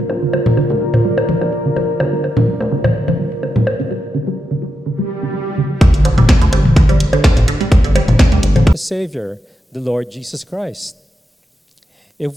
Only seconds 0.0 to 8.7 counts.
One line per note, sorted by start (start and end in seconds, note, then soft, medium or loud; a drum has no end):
0.00 3.91 F4 medium
0.00 3.90 A#4 medium
0.00 3.91 D5 medium
0.10 0.38 G1 loud
0.10 high bongo soft
0.22 0.25 D3 medium
0.33 0.40 G3 medium
0.33 high bongo medium
0.46 0.53 G1 medium
0.46 mid tom medium
0.46 high tom medium
0.57 0.60 D3 medium
0.57 high bongo soft
0.70 0.77 D2 medium
0.70 0.76 G3 medium
0.81 1.34 G1 medium
0.94 0.96 D3 medium
0.94 mid tom medium
0.94 high bongo soft
1.05 1.12 G3 medium
1.18 high bongo medium
1.29 1.31 D3 medium
1.29 high tom medium
1.41 1.93 A#1 medium
1.41 1.47 G3 medium
1.41 high bongo soft
1.65 1.68 D3 medium
1.76 1.83 G3 medium
1.76 high tom soft
1.76 high bongo soft
2.00 2.29 G1 loud
2.00 2.03 D3 medium
2.00 high bongo medium
2.13 2.19 G3 medium
2.24 high bongo soft
2.37 2.44 G1 medium
2.37 2.39 D3 medium
2.37 mid tom medium
2.37 high tom medium
2.48 2.54 G3 medium
2.60 2.67 D2 medium
2.60 high bongo soft
2.71 3.24 G1 medium
2.71 2.74 D3 medium
2.84 2.90 G3 medium
2.84 mid tom medium
2.84 high tom medium
2.84 high bongo medium
3.08 3.10 D3 medium
3.08 high tom medium
3.08 high bongo soft
3.19 3.26 G3 medium
3.43 3.46 D3 medium
3.43 high bongo soft
3.56 3.63 G1 medium
3.56 3.62 G3 medium
3.56 mid tom medium
3.67 high bongo medium
3.79 3.82 D3 medium
3.91 3.97 G3 medium
4.14 4.17 D3 medium
4.27 4.33 G3 medium
4.51 4.53 D3 medium
4.62 4.69 G3 medium
4.86 4.89 D3 medium
4.86 swell medium
4.99 5.04 G3 medium
5.22 5.25 D3 medium
5.34 5.40 G3 medium
5.57 5.60 D3 medium
5.70 5.76 G3 medium
5.81 6.10 G1 loud
5.81 5.88 G3 medium
5.81 kick loud
5.81 closed hi-hat medium
5.81 impact medium
5.94 closed hi-hat soft
6.05 6.08 D3 medium
6.05 closed hi-hat medium
6.05 high bongo soft
6.18 6.25 G1 loud
6.18 6.24 G3 medium
6.18 closed hi-hat soft
6.18 mid tom loud
6.18 high tom medium
6.29 kick loud
6.29 snare loud
6.29 closed hi-hat medium
6.29 high bongo medium
6.41 6.48 D2 medium
6.41 6.44 D3 medium
6.41 closed hi-hat soft
6.53 7.05 G1 medium
6.53 6.59 G3 medium
6.53 closed hi-hat medium
6.53 high bongo soft
6.65 mid tom medium
6.65 high tom medium
6.76 6.79 D3 medium
6.76 kick loud
6.76 closed hi-hat medium
6.89 6.95 G3 medium
6.89 closed hi-hat soft
6.89 high tom medium
6.89 high bongo soft
7.00 closed hi-hat medium
7.13 7.15 D3 medium
7.13 closed hi-hat soft
7.13 high bongo medium
7.24 7.31 G3 medium
7.24 kick loud
7.24 snare loud
7.24 closed hi-hat medium
7.37 7.44 G1 medium
7.37 closed hi-hat soft
7.37 mid tom medium
7.37 high bongo soft
7.48 7.51 D3 medium
7.48 closed hi-hat medium
7.61 7.66 G3 medium
7.61 closed hi-hat soft
7.72 8.00 G1 loud
7.72 kick loud
7.72 closed hi-hat medium
7.72 high bongo soft
7.84 7.87 D3 medium
7.84 closed hi-hat soft
7.96 8.02 G3 medium
7.96 closed hi-hat medium
7.96 high bongo medium
8.08 8.15 G1 loud
8.08 closed hi-hat soft
8.08 mid tom loud
8.08 high tom medium
8.19 8.22 D3 medium
8.19 kick loud
8.19 snare loud
8.19 closed hi-hat medium
8.19 high bongo soft
8.32 8.39 D2 medium
8.32 8.38 G3 medium
8.32 closed hi-hat soft
8.43 8.73 G1 medium
8.43 closed hi-hat loud
8.56 8.58 D3 medium
8.56 closed hi-hat soft
8.56 mid tom medium
8.56 high tom medium
8.56 high bongo soft
8.67 8.73 G3 medium
8.67 kick loud
8.67 closed hi-hat medium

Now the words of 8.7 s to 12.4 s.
a savior, the Lord Jesus Christ." If